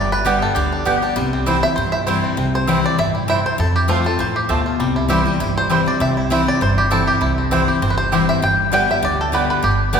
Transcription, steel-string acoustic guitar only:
0.00 0.53 G2 medium
0.25 0.54 D3 medium
0.25 0.55 G3 loud
0.25 0.55 B3 loud
0.25 0.55 G4 loud
0.56 0.84 D3 loud
0.85 1.02 D3 medium
0.85 1.02 G3 medium
0.85 1.02 B3 medium
0.85 1.01 G4 loud
1.02 1.17 B3 medium
1.02 1.16 G4 medium
1.16 1.74 C3 loud
1.46 1.62 E3 medium
1.46 1.63 G3 loud
1.46 1.63 C4 loud
1.46 1.62 E4 loud
1.63 1.77 C4 soft
1.63 1.76 E4 medium
1.78 2.35 G2 loud
2.07 2.36 E3 medium
2.07 2.36 G3 medium
2.07 2.37 C4 medium
2.07 2.37 E4 medium
2.37 2.95 C3 medium
2.67 2.84 E3 loud
2.67 2.84 G3 medium
2.67 2.84 C4 loud
2.67 2.83 E4 loud
2.84 2.98 C4 soft
2.84 2.98 E4 medium
2.98 3.27 A2 medium
3.28 3.57 G2 medium
3.58 4.16 F2 medium
3.88 4.04 F3 medium
3.88 4.05 A3 medium
3.88 4.05 C4 medium
3.88 4.03 F4 medium
4.04 4.19 C4 medium
4.04 4.18 F4 medium
4.19 4.48 A2 medium
4.49 4.78 B2 medium
4.80 5.38 C3 medium
5.09 5.25 E3 medium
5.09 5.26 G3 medium
5.09 5.26 C4 loud
5.09 5.24 E4 loud
5.25 5.40 C4 soft
5.25 5.39 E4 medium
5.40 5.98 G2 medium
5.70 5.86 E3 medium
5.70 5.86 G3 medium
5.70 5.86 C4 medium
5.70 5.85 E4 loud
5.86 6.01 C4 medium
5.86 6.00 E4 medium
6.00 6.58 C3 medium
6.30 6.46 E3 loud
6.30 6.47 G3 medium
6.30 6.47 C4 loud
6.30 6.45 E4 loud
6.47 6.61 C4 soft
6.47 6.60 E4 medium
6.61 7.19 G2 medium
6.91 7.20 E3 medium
6.91 7.20 G3 medium
6.91 7.20 C4 medium
6.91 7.21 E4 medium
7.21 7.79 C3 medium
7.51 7.67 E3 loud
7.51 7.68 G3 medium
7.51 7.68 C4 loud
7.51 7.67 E4 loud
7.68 7.82 C4 soft
7.68 7.81 E4 medium
7.82 8.40 G2 medium
8.12 8.41 E3 medium
8.12 8.41 G3 medium
8.12 8.42 C4 medium
8.12 8.42 E4 medium
8.42 9.00 G2 medium
8.72 8.88 D3 medium
8.72 8.88 G3 loud
8.72 8.89 B3 loud
8.72 8.88 G4 loud
8.89 9.03 B3 soft
8.89 9.02 G4 medium
9.03 9.31 D3 loud
9.32 9.61 D3 medium
9.32 9.62 G3 medium
9.32 9.62 B3 medium
9.32 9.62 G4 loud
9.63 9.99 G2 medium
9.93 9.99 D3 loud
9.93 9.99 G3 medium
9.93 9.99 B3 loud
9.93 9.99 G4 loud

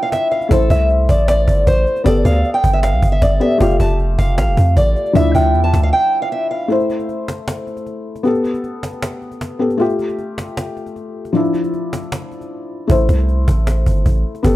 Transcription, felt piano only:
0.00 0.47 F3 medium
0.00 0.48 D4 medium
0.00 0.49 E4 medium
0.49 2.02 A3 medium
0.49 2.02 E4 medium
0.49 2.03 C5 medium
2.04 3.38 B3 medium
2.04 3.39 G4 medium
2.04 3.40 A4 medium
3.40 3.60 B3 medium
3.40 3.60 G4 soft
3.40 3.61 A4 medium
3.58 5.11 A3 medium
3.58 5.12 F4 medium
3.58 5.13 G4 medium
5.13 6.66 F3 medium
5.13 6.67 D4 medium
5.13 6.68 E4 medium
6.68 8.21 A3 medium
6.68 8.22 E4 medium
6.68 8.23 C5 medium
8.23 9.57 B3 medium
8.23 9.58 G4 medium
8.23 9.59 A4 medium
9.59 9.79 B3 medium
9.59 9.80 G4 medium
9.59 9.80 A4 medium
9.78 11.30 A3 medium
9.78 11.31 F4 medium
9.78 11.32 G4 medium
11.33 12.85 F3 medium
11.33 12.86 D4 medium
11.33 12.87 E4 medium
12.87 14.40 A3 medium
12.87 14.41 E4 medium
12.87 14.42 C5 medium
14.43 14.56 B3 medium
14.43 14.56 G4 medium
14.43 14.56 A4 medium

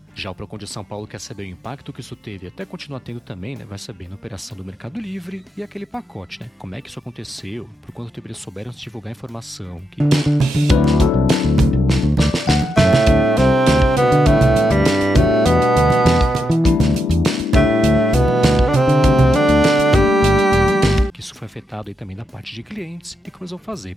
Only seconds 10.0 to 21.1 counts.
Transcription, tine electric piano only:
10.69 10.96 F#3 medium
10.69 10.96 C4 medium
10.69 10.96 D4 medium
10.69 10.97 E4 medium
10.69 10.97 B4 medium
11.00 12.06 F#3 medium
11.00 12.06 C4 medium
11.00 12.06 D4 medium
11.00 12.06 E4 medium
11.00 12.07 A4 medium
12.19 12.46 D5 medium
12.47 12.75 F#5 medium
12.78 13.05 A5 medium
13.06 14.13 G3 medium
13.06 14.14 C4 medium
13.06 14.14 D4 medium
13.06 14.14 E4 soft
13.06 14.15 A4 medium
14.25 15.13 G3 medium
14.25 15.15 C4 soft
14.25 15.15 D4 medium
14.25 15.16 E4 medium
14.25 15.16 B4 medium
15.15 16.22 G3 medium
15.15 16.22 A3 medium
15.15 16.23 B3 medium
15.15 16.23 D4 medium
15.15 16.23 F#4 medium
16.64 17.52 G3 medium
16.64 17.52 A3 medium
16.64 17.54 B3 medium
16.64 17.53 D4 medium
16.64 17.54 E4 medium
17.53 18.61 G3 medium
17.53 18.61 A3 medium
17.53 18.62 D4 medium
17.53 18.62 E4 medium
19.03 19.92 G3 medium
19.03 19.93 A3 medium
19.03 19.93 C4 medium
19.03 19.94 D4 medium
19.03 19.94 F#4 medium
19.94 21.01 G3 medium
19.94 21.01 A3 medium
19.94 21.01 A#3 medium
19.94 21.02 D4 medium
19.94 21.02 G4 medium

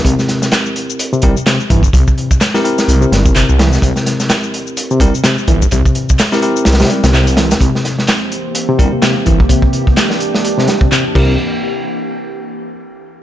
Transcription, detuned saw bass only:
0.05 0.14 C2 loud
1.23 1.33 G1 medium
1.70 1.88 G1 medium
1.93 2.03 C2 medium
2.88 3.06 C2 medium
3.12 3.43 G1 medium
3.49 3.78 C2 medium
3.82 3.92 C2 loud
5.00 5.10 G1 medium
5.48 5.66 G1 medium
5.72 5.82 C2 medium
6.67 6.84 C2 medium
7.03 7.56 C2 loud
7.61 7.70 C2 medium
8.79 8.89 G1 medium
9.27 9.44 G1 medium
11.15 11.37 C2 loud

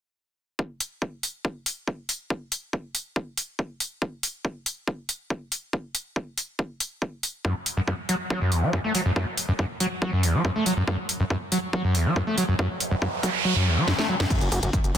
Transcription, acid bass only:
7.45 7.54 F#2 medium
7.77 7.81 F#2 loud
7.88 7.94 F#2 medium
8.09 8.15 F#3 medium
8.30 8.39 F#3 medium
8.41 8.53 F#2 medium
8.52 8.64 E2 medium
8.63 8.71 F#3 medium
8.73 8.79 F#2 medium
8.84 8.93 A3 medium
8.95 9.01 F#3 medium
9.06 9.11 F#2 loud
9.16 9.25 F#2 medium
9.48 9.52 F#2 loud
9.59 9.65 F#2 medium
9.80 9.86 F#3 medium
10.02 10.11 F#3 medium
10.13 10.25 F#2 medium
10.23 10.36 E2 medium
10.34 10.43 F#3 medium
10.45 10.51 F#2 medium
10.56 10.64 A3 medium
10.66 10.72 F#3 medium
10.77 10.83 F#2 loud
10.88 10.97 F#2 medium
11.20 11.23 F#2 loud
11.30 11.36 F#2 medium
11.52 11.58 F#3 medium
11.73 11.82 F#3 medium
11.84 11.96 F#2 medium
11.95 12.07 E2 medium
12.06 12.14 F#3 medium
12.16 12.22 F#2 medium
12.27 12.36 A3 medium
12.38 12.44 F#3 medium
12.48 12.54 F#2 loud
12.59 12.68 F#2 medium
12.91 12.95 F#2 loud
13.02 13.08 F#2 medium
13.23 13.29 F#3 medium
13.45 13.54 F#3 medium
13.56 13.68 F#2 medium
13.66 13.79 E2 medium
13.77 13.86 F#3 medium
13.88 13.94 F#2 medium
13.99 14.07 A3 medium
14.09 14.15 F#3 medium
14.20 14.26 F#2 loud
14.30 14.39 F#2 medium
14.63 14.66 F#2 loud
14.73 14.79 F#2 medium

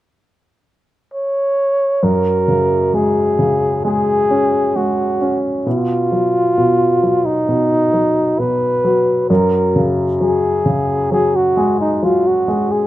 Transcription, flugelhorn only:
1.14 2.05 C#5 medium
2.04 2.97 A#4 medium
2.95 3.85 G#4 medium
3.86 4.77 G#4 medium
4.76 5.39 F#4 medium
5.67 7.27 F4 medium
7.26 8.41 D#4 medium
8.40 9.29 B4 medium
9.30 9.90 A#4 medium
10.22 11.08 G#4 medium
11.13 11.38 G#4 medium
11.36 11.80 F#4 medium
11.81 12.05 D#4 medium
12.04 12.29 F4 medium
12.27 12.73 F#4 medium
12.72 12.87 G#4 medium

